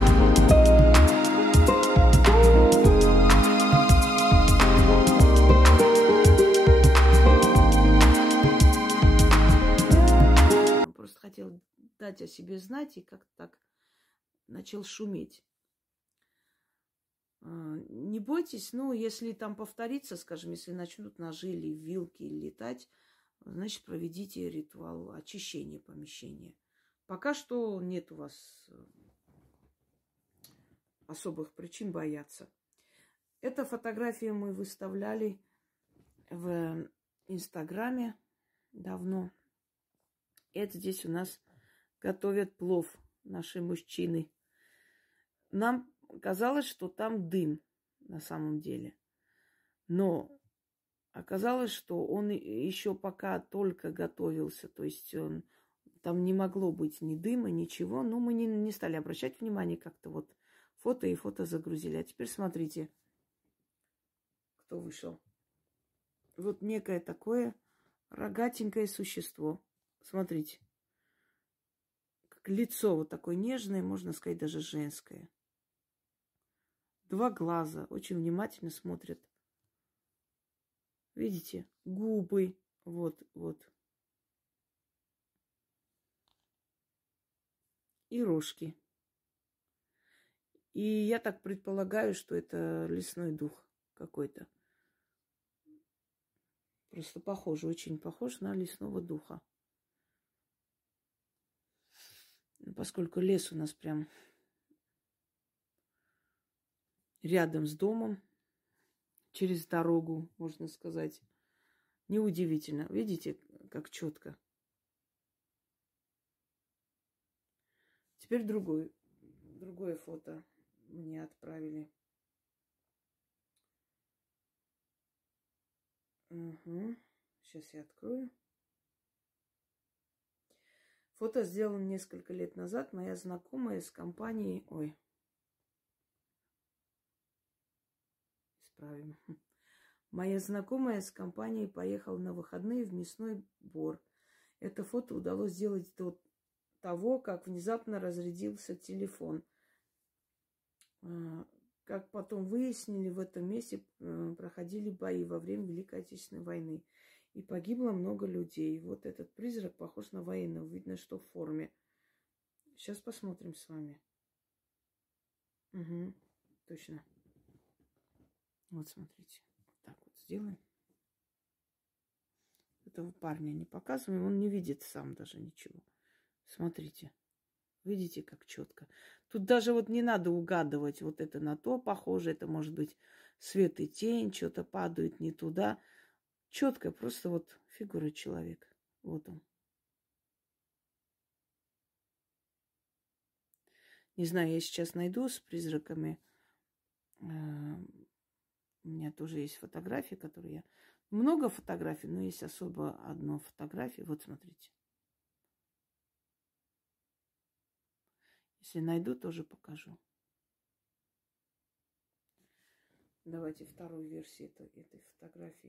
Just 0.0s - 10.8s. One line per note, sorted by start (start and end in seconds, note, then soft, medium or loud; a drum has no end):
0.00 0.19 G#1 medium
0.00 5.16 G#3 medium
0.00 0.18 A#3 medium
0.00 0.19 C4 medium
0.00 0.20 D#4 medium
0.00 0.18 G4 medium
0.00 0.45 G5 medium
0.00 0.50 G5 medium
0.00 1.16 G5 medium
0.00 0.45 C6 medium
0.07 kick medium
0.07 closed hi-hat soft
0.07 high conga medium
0.07 shaker soft
0.18 0.32 G#1 medium
0.18 0.45 A#3 medium
0.18 0.46 C4 medium
0.18 0.78 D#4 medium
0.18 0.46 D#4 medium
0.18 0.47 G#4 medium
0.36 0.46 G#1 medium
0.36 closed hi-hat medium
0.36 high conga medium
0.36 shaker medium
0.45 0.97 A#1 loud
0.45 2.50 G#3 medium
0.45 2.51 C4 medium
0.45 kick loud
0.45 shaker medium
0.49 2.52 D#4 medium
0.49 2.54 F4 medium
0.49 1.68 D#5 loud
0.49 2.82 F5 medium
0.49 2.82 A#5 medium
0.66 closed hi-hat soft
0.66 shaker soft
0.79 2.54 D#4 medium
0.79 low conga medium
0.95 1.05 D#2 loud
0.95 clap medium
0.95 closed hi-hat medium
0.95 shaker medium
1.08 shaker medium
1.25 closed hi-hat soft
1.25 shaker soft
1.38 3.13 G#4 medium
1.54 1.63 D#2 medium
1.54 kick loud
1.54 closed hi-hat medium
1.54 shaker medium
1.67 2.27 C5 loud
1.67 shaker soft
1.83 closed hi-hat soft
1.83 shaker soft
1.96 2.64 A#1 medium
1.96 3.63 F5 medium
1.96 kick loud
2.13 kick medium
2.13 closed hi-hat medium
2.13 low conga medium
2.13 shaker medium
2.25 2.87 A#4 medium
2.25 clap medium
2.25 shaker medium
2.43 high conga medium
2.43 shaker soft
2.53 2.73 G#3 medium
2.53 2.73 C4 medium
2.53 4.31 D#4 medium
2.53 2.74 D#4 medium
2.53 2.74 F4 medium
2.72 closed hi-hat medium
2.72 high conga medium
2.72 shaker medium
2.81 3.32 F1 loud
2.81 4.56 G#3 medium
2.81 4.57 C4 medium
2.81 5.17 F5 medium
2.81 7.51 C6 medium
2.81 kick loud
2.81 shaker medium
2.85 4.58 D#4 medium
2.85 3.99 G#4 medium
2.85 4.59 G5 medium
2.85 5.18 D#6 medium
3.01 closed hi-hat soft
3.01 shaker soft
3.14 4.90 G#4 medium
3.30 3.40 G#1 medium
3.30 clap medium
3.30 closed hi-hat medium
3.30 shaker medium
3.44 shaker medium
3.60 closed hi-hat soft
3.60 shaker soft
3.72 5.39 F5 medium
3.72 low conga medium
3.89 3.98 A#1 medium
3.89 kick loud
3.89 closed hi-hat medium
3.89 shaker medium
4.02 shaker medium
4.18 closed hi-hat soft
4.18 shaker soft
4.31 5.00 F1 medium
4.31 6.08 D#4 medium
4.31 kick loud
4.48 kick medium
4.48 closed hi-hat medium
4.48 shaker medium
4.59 4.86 G#3 medium
4.59 4.87 C4 medium
4.59 4.88 D#4 medium
4.59 4.88 G4 medium
4.59 clap medium
4.59 shaker medium
4.77 kick medium
4.77 high conga medium
4.77 shaker soft
4.88 5.16 G#3 medium
4.88 5.16 C4 medium
4.88 5.17 D#4 medium
4.88 5.55 G#4 medium
4.88 5.17 G#4 medium
5.07 closed hi-hat medium
5.07 high conga medium
5.07 shaker medium
5.16 5.67 C2 loud
5.16 7.21 A#3 medium
5.16 7.53 A#4 medium
5.16 7.22 D5 medium
5.16 kick loud
5.20 7.23 D#4 medium
5.20 7.24 G4 medium
5.20 9.87 G5 medium
5.20 shaker medium
5.36 closed hi-hat soft
5.36 shaker soft
5.49 5.79 C5 loud
5.49 7.04 G5 medium
5.49 low conga medium
5.66 5.75 D#2 medium
5.66 clap medium
5.66 closed hi-hat medium
5.66 shaker medium
5.79 6.09 A#4 loud
5.79 shaker medium
5.95 closed hi-hat soft
5.95 shaker soft
6.08 7.84 D#4 medium
6.08 6.38 G#4 medium
6.25 6.34 F2 medium
6.25 kick loud
6.25 closed hi-hat medium
6.25 shaker medium
6.38 7.29 G4 medium
6.38 shaker medium
6.54 closed hi-hat soft
6.54 shaker soft
6.67 7.35 C2 medium
6.67 8.79 A#4 medium
6.67 kick loud
6.83 kick medium
6.83 closed hi-hat medium
6.83 low conga medium
6.83 shaker medium
6.96 clap medium
6.96 shaker medium
7.13 high conga medium
7.13 shaker soft
7.24 7.44 A#3 medium
7.24 7.44 D4 medium
7.24 7.45 D#4 medium
7.24 7.45 G4 medium
7.24 8.98 C5 loud
7.24 8.50 G5 medium
7.42 closed hi-hat medium
7.42 high conga medium
7.42 shaker medium
7.52 8.03 G#1 loud
7.52 9.27 A#3 medium
7.52 9.28 C4 medium
7.52 9.88 C6 medium
7.52 kick loud
7.56 10.84 G#3 medium
7.56 9.29 D#4 medium
7.56 9.30 G5 medium
7.56 shaker medium
7.72 closed hi-hat soft
7.72 shaker soft
7.84 9.02 D#4 medium
8.01 8.11 C2 loud
8.01 clap medium
8.01 closed hi-hat medium
8.01 shaker medium
8.14 shaker medium
8.31 closed hi-hat soft
8.31 shaker soft
8.43 10.71 G#4 medium
8.43 low conga medium
8.60 8.69 C2 medium
8.60 kick loud
8.60 closed hi-hat medium
8.60 shaker medium
8.73 shaker medium
8.90 closed hi-hat soft
8.90 shaker soft
9.02 9.55 G#1 medium
9.02 9.31 D#4 medium
9.02 kick loud
9.19 kick medium
9.19 closed hi-hat medium
9.19 shaker medium
9.32 10.20 D#4 medium
9.32 clap medium
9.32 shaker medium
9.49 kick medium
9.49 high conga medium
9.49 shaker soft
9.61 9.73 D#1 loud
9.61 10.84 C5 medium
9.78 closed hi-hat medium
9.78 high conga medium
9.78 shaker medium
9.87 10.38 A#1 loud
9.87 10.84 G#3 medium
9.87 10.84 C4 medium
9.87 10.84 F5 medium
9.87 10.84 A#5 medium
9.87 kick loud
9.91 10.84 D#4 medium
9.91 10.50 F4 medium
9.91 10.84 F4 medium
9.91 shaker medium
10.08 closed hi-hat soft
10.08 shaker soft
10.20 10.84 D#4 medium
10.20 low conga medium
10.37 10.46 D#2 medium
10.37 clap medium
10.37 closed hi-hat medium
10.37 shaker medium
10.50 10.84 G#4 medium
10.50 shaker medium
10.67 closed hi-hat soft
10.67 shaker soft
10.79 10.84 G#4 medium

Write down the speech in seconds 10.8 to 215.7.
Он просто хотел дать о себе знать и как-то так начал шуметь. А, не бойтесь, ну, если там повторится, скажем, если начнут ножи или вилки летать, значит, проведите ритуал очищения помещения. Пока что нет у вас э, особых причин бояться. Эту фотографию мы выставляли в Инстаграме давно. Это здесь у нас готовят плов наши мужчины. Нам казалось, что там дым на самом деле. Но оказалось, что он еще пока только готовился. То есть он, там не могло быть ни дыма, ничего. Но мы не, не стали обращать внимание как-то вот фото и фото загрузили. А теперь смотрите, кто вышел. Вот некое такое рогатенькое существо. Смотрите. Как лицо вот такое нежное, можно сказать, даже женское. Два глаза. Очень внимательно смотрят. Видите? Губы. Вот, вот. И рожки. И я так предполагаю, что это лесной дух какой-то. Просто похож, очень похож на лесного духа. Поскольку лес у нас прям рядом с домом, через дорогу, можно сказать. Неудивительно. Видите, как четко. Теперь другой, другое фото мне отправили. Угу. Сейчас я открою. Фото сделано несколько лет назад. Моя знакомая с компанией... Ой. Исправим. Моя знакомая с компанией поехала на выходные в мясной бор. Это фото удалось сделать до того, как внезапно разрядился телефон. А, как потом выяснили, в этом месте э, проходили бои во время Великой Отечественной войны. И погибло много людей. Вот этот призрак похож на военного. Видно, что в форме. Сейчас посмотрим с вами. Угу, точно. Вот смотрите. Так вот сделаем. Этого парня не показываем. Он не видит сам даже ничего. Смотрите. Видите, как четко. Тут даже вот не надо угадывать, вот это на то похоже, это может быть свет и тень, что-то падает не туда. Четко, просто вот фигура человека. Вот он. Не знаю, я сейчас найду с призраками. У меня тоже есть фотографии, которые я... Много фотографий, но есть особо одно фотография. Вот смотрите. Если найду, тоже покажу. Давайте вторую версию этой, этой фотографии